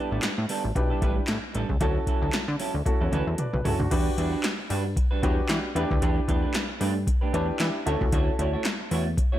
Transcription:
Already playing: G3 B3 D4 E4 G4 B4
0.11 A1 G3 B3 D4 A4
0.23 A2, snare, clap, closed hi-hat
0.37 A2, muted clean electric guitar stroke
0.49 G3 B3 D4 A4, open hi-hat
0.64 A1, muted clean electric guitar stroke
0.75 B1 D4 E4 G4 B4, muted clean electric guitar stroke, kick, closed hi-hat
0.90 G3 B3 D4 A4
1.01 A1 G3 B3 D4 B4, kick, closed hi-hat
1.16 muted clean electric guitar stroke
1.28 A2, muted clean electric guitar stroke, snare, clap, closed hi-hat
1.43 muted clean electric guitar stroke
1.54 A1 G3 B3 D4 A4, closed hi-hat
1.69 C#2, muted clean electric guitar stroke, kick
1.80 D2 F#3 C#4 E4 F#4 A4, kick, closed hi-hat
2.07 F#3 C#4 E4 A4, kick, closed hi-hat
2.22 D2 F#3 C#4 E4 A4
2.33 D3, snare, clap, closed hi-hat
2.48 D3, muted clean electric guitar stroke
2.59 F#3 C#4 E4 A4, open hi-hat
2.74 D2, muted clean electric guitar stroke
2.85 C#4 E4 F#4 A4, muted clean electric guitar stroke, kick, closed hi-hat, high tom
3.01 E2 F#3 C#4 E4 A4
3.12 D2 F#3 C#4 E4 B4, closed hi-hat, mid tom
3.27 E2, muted clean electric guitar stroke
3.38 B4 D5, muted clean electric guitar stroke, closed hi-hat, mid tom
3.53 B1 B4, muted clean electric guitar stroke, mid tom
3.64 C#2 F#3 C#4 E4 F#4 A4, floor tom, open hi-hat
3.79 D2 D4 F#4, muted clean electric guitar stroke, floor tom
3.91 E2 G3 D4 F#4 G4 B4, kick, closed hi-hat, crash
4.17 E2 G3 D4 F#4 B4, closed hi-hat
4.32 G3 D4 F#4 B4
4.44 snare, clap, closed hi-hat
4.58 muted clean electric guitar stroke
4.70 G2 G3 D4 F#4 B4, open hi-hat
4.85 muted clean electric guitar stroke
4.96 muted clean electric guitar stroke, kick, closed hi-hat
5.11 G3 D4 F#4 B4
5.22 E2 G3 D4 F#4 G4 B4 C#5, kick, closed hi-hat
5.37 muted clean electric guitar stroke
5.49 E3, muted clean electric guitar stroke, snare, clap, closed hi-hat
5.64 muted clean electric guitar stroke
5.75 E2 A3 D4 E4 G4 B4, closed hi-hat
5.90 D2, muted clean electric guitar stroke, kick
6.01 E2 A3 D4 G4 B4, kick, closed hi-hat
6.28 E2 A3 D4 G4 B4, kick, closed hi-hat
6.42 A3 D4 G4 B4
6.54 snare, clap, closed hi-hat
6.69 muted clean electric guitar stroke
6.80 G2 A3 D4 G4 B4, open hi-hat
6.95 muted clean electric guitar stroke
7.07 muted clean electric guitar stroke, kick, closed hi-hat
7.21 A3 D4 G4 B4
7.33 E2 A3 D4 E4 G4 B4 C#5 A5, closed hi-hat
7.48 muted clean electric guitar stroke
7.60 E3 E5, muted clean electric guitar stroke, snare, clap, closed hi-hat
7.74 muted clean electric guitar stroke
7.86 D2 A3 C#4 E4 F#4 A4 C#5, closed hi-hat
8.01 C#2, muted clean electric guitar stroke, kick
8.12 D2 A3 E4 F#4 C#5, kick, closed hi-hat
8.38 D2 A3 E4 F#4 C#5, closed hi-hat
8.53 A3 E4 F#4 C#5
8.65 snare, clap, closed hi-hat
8.80 muted clean electric guitar stroke
8.91 E2 A3 E4 F#4 C#5, open hi-hat
9.06 muted clean electric guitar stroke
9.18 muted clean electric guitar stroke, kick, closed hi-hat
9.32 A3 E4 F#4 C#5

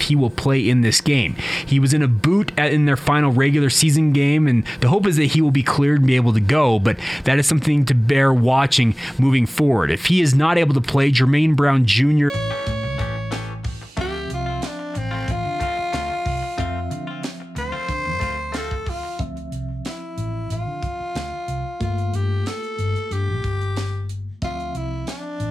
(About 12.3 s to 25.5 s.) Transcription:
Already playing: G3 C#4 E4 C#5
12.34 A1, muted clean electric guitar stroke, closed hi-hat
12.51 E3 A3 C#4 G4
12.67 A2, kick, closed hi-hat
12.83 C#2, muted clean electric guitar stroke
12.98 A1 E3 A3 C#4 G4, kick, closed hi-hat
13.16 muted clean electric guitar stroke
13.31 E3 A3 C#4 G4, snare, closed hi-hat
13.64 muted clean electric guitar stroke, kick, open hi-hat
13.82 muted clean electric guitar stroke
13.97 D2 F3 A3 C4 F4 E5, kick, closed hi-hat
14.01 G4
14.29 C2, muted clean electric guitar stroke, closed hi-hat
14.34 F4
14.46 C4 F4
14.62 muted clean electric guitar stroke, snare, closed hi-hat
14.66 D4
14.79 muted clean electric guitar stroke
14.94 A1, muted clean electric guitar stroke, closed hi-hat
14.98 C4
15.11 A3 C4 F4
15.28 A1 F4, kick, closed hi-hat
15.44 D3, muted clean electric guitar stroke
15.60 A3 C4 F4, kick, closed hi-hat
15.78 muted clean electric guitar stroke, muted fingered electric bass stroke
15.93 D2 A3 C4 F4, snare, closed hi-hat
16.25 C2, muted clean electric guitar stroke, kick, open hi-hat
16.43 muted clean electric guitar stroke
16.58 F2 F3 A3 C4 F4 E5, kick, closed hi-hat
16.91 D3, muted clean electric guitar stroke, closed hi-hat
17.07 C4 F4
17.23 muted clean electric guitar stroke, snare, closed hi-hat
17.40 muted clean electric guitar stroke
17.55 D2 C5, muted clean electric guitar stroke, closed hi-hat
17.72 A3 C4 F4
17.88 D3, kick, closed hi-hat
18.05 F2, muted clean electric guitar stroke
18.20 D2 A3 C4 F4, kick, closed hi-hat
18.38 muted clean electric guitar stroke
18.52 A3 C4 F4, snare, closed hi-hat
18.57 A4
18.71 kick
18.86 F4, muted clean electric guitar stroke, kick, open hi-hat
19.03 muted clean electric guitar stroke
19.19 D2 F3 C4 E5, kick, closed hi-hat
19.37 closed hi-hat
19.52 C2, closed hi-hat
19.85 E4, snare, closed hi-hat
20.17 A1, closed hi-hat
20.50 A1 F4, closed hi-hat
20.67 D3
20.83 kick, closed hi-hat
21.00 muted fingered electric bass stroke
21.15 D2, snare, closed hi-hat
21.48 C2, closed hi-hat
21.80 G1 A3 A#3 F4, kick, closed hi-hat
21.98 closed hi-hat
22.13 G2 G4, closed hi-hat
22.46 A4, snare, closed hi-hat
22.63 closed hi-hat
22.78 G1, closed hi-hat
22.96 closed hi-hat
23.10 G2 G4, closed hi-hat
23.28 A#1
23.44 G1, kick, closed hi-hat
23.61 closed hi-hat
23.76 snare, closed hi-hat
24.09 closed hi-hat
24.42 D2 F3 C4 F4 E5, kick, closed hi-hat
24.60 closed hi-hat
24.74 C2 E4, closed hi-hat
25.07 D4, snare, closed hi-hat
25.39 A1, closed hi-hat

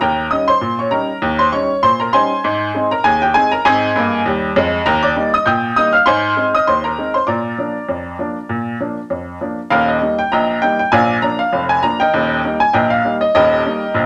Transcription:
0.01 D#2 A#4 G5 A#5
0.31 G3 C#4 D#4 D#5 D#6
0.48 C5 C6
0.61 A#2
0.79 C#5 C#6
0.91 G3 C#4 D#4 A#4 A#5
1.22 D#2
1.39 C5 C6
1.52 G3 C#4 D#4 C#5 C#6
1.83 A#2 C5 C6
2.00 A#4 A#5
2.13 G3 C#4 D#4 C5 G#5 C6
2.44 G#2
2.75 G#3 C4 D#4
2.91 A#4 A#5
3.04 D#2 G#4 G#5
3.22 G4 G5
3.34 G#3 C4 D#4 G#4 G#5
3.52 A#4 A#5
3.65 G#2 C4 G#4 D#5 G#5
3.96 G2 A#3
4.26 D#2 G3
4.56 F2 G#3
4.86 D#2 A#4 A#5
5.03 D5 D6
5.16 G3 A#3 D#4
5.34 D#5 D#6
5.46 A#2 G5 D#6 G6
5.76 G3 A#3 D#4 D#5 D#6
5.93 F5 F6
6.06 G#2 C5 G#5 C6
6.37 G#3 C4 D#4
6.55 D#5 D#6
6.67 D#2 C5 C6
6.84 A#4 A#5
6.98 G#3 C4 D#4
7.14 C5 C6
7.27 A#2 D5 A#5 D6
7.58 F3 A#3 D4
7.89 F2
8.19 F3 A#3 D4
8.49 A#2
8.80 F3 A#3 D4
9.10 F2
9.41 F3 A#3 D4
9.70 D#1 D#2 A#4 F5
9.88 D#5
10.01 G3 A#3 D#4
10.19 G5
10.32 A#1 A#2 D#5 G5 A#5
10.62 G3 A#3 D#4 G5
10.79 G5
10.92 A#1 A#2 D5 F5 G#5
11.22 F3 A#3 D4 A#5
11.39 F5
11.53 F1 F2
11.69 G#5
11.83 F3 A#3 D4 A#5
12.00 A#4 D#5 G5
12.14 D#1 D#2
12.45 G3 A#3 D#4
12.60 G#5
12.73 A#1 A#2 A#4 D#5 G5
12.90 F5
13.04 G3 A#3 D#4
13.21 D#5
13.35 D#1 D#2 G4 A#4 D#5
13.66 G3 A#3 D#4
13.94 A#1 A#2

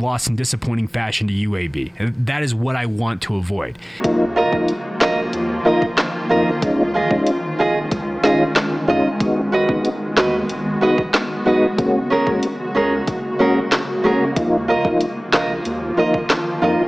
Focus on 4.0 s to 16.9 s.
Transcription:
4.04 D#2 D#3 F3 A#3 D#4 F4, kick, closed hi-hat
4.36 F4 A#4 D#5
4.52 D#2 F3 A#3 D#4 F4, kick
4.68 closed hi-hat
5.00 A#1 F4 A#4 D#5, snare, clap
5.33 D#2, closed hi-hat
5.65 F3 A#3 D#4 F4 A#4 D#5
5.82 kick
5.98 snare, clap, closed hi-hat
6.29 F2 F3 A#3 D#4 F4 A#4 D#5
6.62 C#2 G#3 C#4 D#4 F4, kick, closed hi-hat
6.94 F4 G#4 D#5
7.11 C#2 G#3 C#4 D#4 F4, kick
7.27 closed hi-hat
7.59 G#1 F4 G#4 D#5
7.91 C#2, kick, closed hi-hat
8.23 G#3 C#4 D#4 F4 G#4 D#5, snare
8.56 snare, clap, closed hi-hat
8.88 F2 G#3 C#4 D#4 F4 G#4 D#5
9.20 G#1 G#3 B3 D#4 F#4, kick, closed hi-hat
9.52 F#4 B4 D#5
9.68 G#1 G#3 B3 D#4 F#4, kick
9.85 closed hi-hat
10.17 D#2 F#4 B4 D#5, snare, clap
10.49 G#1, closed hi-hat
10.81 G#3 B3 D#4 F#4 B4 D#5
10.98 kick
11.14 snare, clap, closed hi-hat
11.46 B1 G#3 B3 D#4 F#4 B4 D#5
11.78 F#1 C#3 G#3 A#3 C#4 F#4, kick, closed hi-hat
12.10 C#4 G#4 A#4
12.26 F#1 G#3 A#3 C#4 F#4, kick
12.43 closed hi-hat
12.75 C#2 C#4 G#4 A#4
13.07 F#1, kick, closed hi-hat
13.39 G#3 A#3 C#4 F#4 G#4 A#4
13.72 snare, clap, closed hi-hat
14.04 A#1 G#3 A#3 C#4 F#4 G#4 A#4
14.36 D#2 D#3 F3 A#3 D#4 F4, kick, closed hi-hat
14.68 F4 A#4 D#5
14.85 D#2 F3 A#3 D#4 F4, kick
15.01 closed hi-hat
15.33 A#1 F4 A#4 D#5, snare, clap
15.65 D#2, closed hi-hat
15.97 F3 A#3 D#4 F4 A#4 D#5
16.14 kick
16.30 snare, clap, closed hi-hat
16.62 F2 F3 A#3 D#4 F4 A#4 D#5

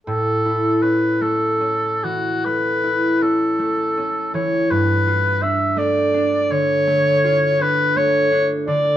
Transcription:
0.06 A2 A4
0.46 E4
0.82 C#4 B4
1.21 A3 A4
1.61 C#4
2.04 E3 F#4
2.45 A3 B4
2.84 E4
3.22 C#4 A4
3.59 A3
3.97 C#4
4.34 E3 C#5
4.70 G2 B4
5.07 F4
5.42 D4 E5
5.76 A3 D5
6.14 D4
6.51 D3 C#5
6.87 A3
7.24 F4
7.59 D4 B4
7.96 A3 C#5
8.32 D4
8.67 D3 D5

